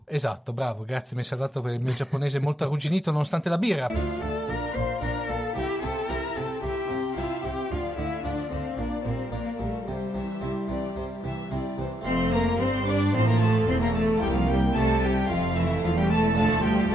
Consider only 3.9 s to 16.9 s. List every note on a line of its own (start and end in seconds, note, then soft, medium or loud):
3.94 4.02 D2 medium
3.94 4.03 D2 soft
3.94 4.20 D2 soft
3.94 4.22 F3 soft
3.94 4.34 A3 soft
3.94 4.34 D4 soft
3.94 4.23 F4 medium
3.94 4.22 F5 medium
3.94 4.22 F5 soft
4.21 4.30 D2 soft
4.21 4.30 D2 medium
4.21 4.46 D2 soft
4.21 4.48 A3 soft
4.21 4.51 A4 medium
4.21 4.48 D5 soft
4.21 4.48 A5 medium
4.48 4.57 A#1 medium
4.48 4.57 A#2 medium
4.48 4.73 A#2 soft
4.48 4.74 D4 soft
4.48 4.76 A#4 medium
4.48 4.74 D5 soft
4.48 4.76 A#5 medium
4.75 4.83 A#1 medium
4.75 5.00 A#2 soft
4.75 4.83 A#2 medium
4.75 5.02 A#3 soft
4.75 5.01 C5 medium
4.75 5.02 F5 soft
4.75 5.03 C6 medium
5.02 5.10 A#1 medium
5.02 5.10 A#2 medium
5.02 5.26 A#2 soft
5.02 5.29 D4 soft
5.02 5.41 D4 soft
5.02 5.32 A#4 medium
5.02 5.29 D5 soft
5.02 5.10 A#5 medium
5.28 5.37 A#1 soft
5.28 5.37 A#2 soft
5.28 5.53 A#2 soft
5.28 5.56 A#3 soft
5.28 5.56 A4 medium
5.28 5.56 F5 soft
5.28 5.55 A5 medium
5.55 5.64 C2 medium
5.55 5.80 C3 soft
5.55 5.64 C3 medium
5.55 5.80 E4 medium
5.55 5.82 G4 medium
5.55 5.81 E5 soft
5.55 5.64 G5 medium
5.82 5.91 C2 soft
5.82 6.07 C3 soft
5.82 5.92 C3 soft
5.82 6.09 C4 soft
5.82 6.11 A4 medium
5.82 6.10 G5 soft
5.82 6.09 A5 medium
6.08 6.18 C2 medium
6.08 6.34 C3 soft
6.08 6.18 C3 medium
6.08 6.48 C4 soft
6.08 6.36 E4 soft
6.08 6.48 E4 soft
6.08 6.49 G4 soft
6.08 6.38 A#4 medium
6.08 6.36 E5 soft
6.08 6.36 A#5 medium
6.35 6.44 C2 soft
6.35 6.60 C3 soft
6.35 6.45 C3 soft
6.35 6.62 C4 soft
6.35 6.63 A4 medium
6.35 6.63 G5 soft
6.35 6.63 A5 medium
6.62 6.71 C2 medium
6.62 6.87 C3 soft
6.62 6.71 C3 medium
6.62 6.88 E4 soft
6.62 7.16 G4 medium
6.62 6.88 E5 soft
6.62 7.16 G5 medium
6.89 6.98 C2 soft
6.89 6.98 C3 soft
6.89 7.14 C3 soft
6.89 7.16 C4 soft
6.89 7.17 G5 soft
7.16 7.25 C2 medium
7.16 7.42 C3 soft
7.16 7.25 C3 medium
7.16 7.56 C4 soft
7.16 7.44 E4 soft
7.16 7.57 E4 soft
7.16 7.43 F4 medium
7.16 7.57 G4 soft
7.16 7.44 E5 soft
7.16 7.44 F5 medium
7.43 7.52 C2 soft
7.43 7.52 C3 soft
7.43 7.68 C3 soft
7.43 7.71 C4 soft
7.43 7.73 G4 medium
7.43 7.71 G5 medium
7.43 7.72 G5 soft
7.70 7.79 D2 medium
7.70 7.79 D3 medium
7.70 7.96 D3 soft
7.70 7.96 F3 soft
7.70 7.98 F4 medium
7.70 7.96 D5 soft
7.70 7.97 F5 medium
7.98 8.06 D2 soft
7.98 8.22 D3 soft
7.98 8.06 D3 soft
7.98 8.25 A3 soft
7.98 8.24 E4 medium
7.98 8.24 E5 medium
7.98 8.25 F5 soft
8.24 8.33 D2 soft
8.24 8.49 D3 soft
8.24 8.33 D3 soft
8.24 8.51 F3 soft
8.24 8.51 D4 medium
8.24 8.63 D4 soft
8.24 8.51 D5 medium
8.24 8.52 D5 soft
8.51 8.60 D2 soft
8.51 8.76 D3 soft
8.51 8.60 D3 soft
8.51 8.78 A3 soft
8.51 8.80 C4 medium
8.51 8.78 C5 soft
8.51 8.79 F5 soft
8.78 8.86 A#1 medium
8.78 9.02 A#2 soft
8.78 8.87 A#2 soft
8.78 9.03 A#3 soft
8.78 9.05 D4 medium
8.78 9.04 D5 soft
8.78 9.05 D5 medium
9.05 9.14 A#1 soft
9.05 9.30 A#2 soft
9.05 9.15 A#2 soft
9.05 9.32 G3 soft
9.05 9.32 C4 medium
9.05 9.33 A#4 soft
9.05 9.33 C5 soft
9.32 9.40 A#1 soft
9.32 9.57 A#2 soft
9.32 9.42 A#2 soft
9.32 9.59 A#3 soft
9.32 9.59 A#3 medium
9.32 9.72 D4 soft
9.32 9.60 A#4 soft
9.32 9.59 D5 soft
9.59 9.68 A#1 soft
9.59 9.84 A#2 soft
9.59 9.68 A#2 soft
9.59 9.86 G3 soft
9.59 9.87 A3 medium
9.59 9.87 A4 soft
9.59 9.87 A#4 soft
9.85 9.95 C2 soft
9.85 10.12 C3 soft
9.85 9.96 C3 soft
9.85 10.13 G3 soft
9.85 11.75 G3 medium
9.85 11.78 G4 soft
9.85 10.12 C5 soft
10.14 10.23 C2 soft
10.14 10.39 C3 soft
10.14 10.23 C3 soft
10.14 10.42 E3 soft
10.14 10.41 E5 soft
10.41 10.49 C2 soft
10.41 10.66 C3 soft
10.41 10.50 C3 soft
10.41 10.69 G3 soft
10.41 10.81 C4 soft
10.41 10.81 E4 soft
10.41 10.50 E5 soft
10.69 10.77 C2 soft
10.69 10.93 C3 soft
10.69 10.77 C3 soft
10.69 10.96 E3 soft
10.69 10.96 D5 soft
10.96 11.04 C2 soft
10.96 11.21 C3 soft
10.96 11.05 C3 soft
10.96 11.22 G3 soft
10.96 11.05 C5 soft
11.23 11.31 C2 soft
11.23 11.49 C3 soft
11.23 11.32 C3 soft
11.23 11.51 E3 soft
11.23 11.51 E5 soft
11.50 11.59 C2 soft
11.50 11.59 C3 soft
11.50 11.76 C3 soft
11.50 11.78 G3 soft
11.50 11.91 C4 soft
11.50 11.91 E4 soft
11.50 11.79 D5 soft
11.78 11.87 C2 soft
11.78 12.03 C3 soft
11.78 11.87 C3 soft
11.78 12.06 E3 soft
11.78 11.88 C5 soft
12.01 12.56 A3 medium
12.01 12.57 C4 medium
12.01 12.34 C4 medium
12.01 14.17 F4 medium
12.05 12.56 F1 medium
12.05 12.56 F2 medium
12.05 12.56 A3 medium
12.05 12.32 C5 medium
12.05 12.31 C6 loud
12.32 12.61 A#3 medium
12.32 12.61 A#4 medium
12.32 12.59 A#5 loud
12.59 13.14 G1 medium
12.59 13.14 G2 medium
12.59 13.10 G2 medium
12.59 13.14 G3 medium
12.59 12.86 C4 medium
12.59 12.88 C5 medium
12.59 12.87 C6 medium
12.87 13.16 D4 medium
12.87 13.15 D5 medium
12.87 13.14 D6 medium
13.13 13.67 A1 medium
13.13 13.67 A2 medium
13.13 13.64 A2 medium
13.13 13.67 F3 medium
13.13 13.27 C4 medium
13.13 13.28 C5 medium
13.13 13.27 C6 loud
13.28 13.43 A#3 medium
13.28 13.42 A#4 medium
13.28 13.41 A#5 loud
13.40 13.68 A3 medium
13.40 13.69 A4 medium
13.40 13.67 A5 loud
13.68 14.21 E1 medium
13.68 14.21 E2 medium
13.68 14.19 E2 medium
13.68 14.22 A3 medium
13.68 13.81 C4 medium
13.68 13.82 C5 medium
13.68 13.73 C6 loud
13.82 13.95 A#3 medium
13.82 13.96 A#4 medium
13.82 13.95 A#5 medium
13.95 14.22 A3 medium
13.95 14.22 A4 medium
13.95 14.03 A5 loud
14.17 15.24 A#3 medium
14.17 15.25 C4 medium
14.17 15.26 E4 medium
14.21 14.72 C2 medium
14.21 14.75 C2 medium
14.21 14.28 G3 medium
14.21 14.76 A#3 medium
14.21 14.36 G4 medium
14.21 14.35 G5 loud
14.35 14.49 F3 medium
14.35 14.49 F4 medium
14.35 14.49 F5 medium
14.49 14.75 G3 medium
14.49 14.58 G4 medium
14.49 14.76 G5 loud
14.75 15.29 C2 medium
14.75 15.29 C3 medium
14.75 15.26 C3 medium
14.75 15.30 G3 medium
14.75 15.01 A3 medium
14.75 15.03 A4 medium
14.75 15.03 A5 loud
15.02 15.30 G3 medium
15.02 15.30 G4 medium
15.02 15.30 G5 medium
15.26 15.58 F3 medium
15.26 15.80 A3 medium
15.26 16.38 A3 medium
15.26 15.81 C4 medium
15.26 16.34 F4 medium
15.26 15.57 F5 loud
15.30 15.83 F1 medium
15.30 15.83 F2 medium
15.30 15.80 F2 medium
15.30 15.57 F4 medium
15.56 15.82 E3 medium
15.56 15.84 E4 medium
15.56 15.84 E5 medium
15.82 16.36 E1 medium
15.82 16.34 E2 medium
15.82 16.37 E2 medium
15.82 15.88 F3 medium
15.82 15.97 F4 medium
15.82 15.96 F5 medium
15.97 16.12 G3 medium
15.97 16.11 G4 medium
15.97 16.11 G5 medium
16.10 16.37 A3 medium
16.10 16.38 A4 medium
16.10 16.36 A5 loud
16.33 16.89 F3 medium
16.33 16.95 A3 medium
16.33 16.63 A3 medium
16.33 16.95 D4 medium
16.33 16.95 F4 medium
16.33 16.64 A5 loud
16.38 16.91 D2 medium
16.38 16.87 D2 medium
16.38 16.92 D2 medium
16.38 16.65 A4 medium
16.64 16.93 G3 medium
16.64 16.91 G4 medium
16.64 16.72 G5 loud
16.90 16.95 F1 medium
16.90 16.95 F3 medium
16.90 16.95 A3 medium
16.90 16.95 A4 medium
16.90 16.95 A5 loud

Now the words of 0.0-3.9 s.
Esatto, bravo, grazie, mi hai salvato per il mio giapponese molto arrugginito nonostante la birra,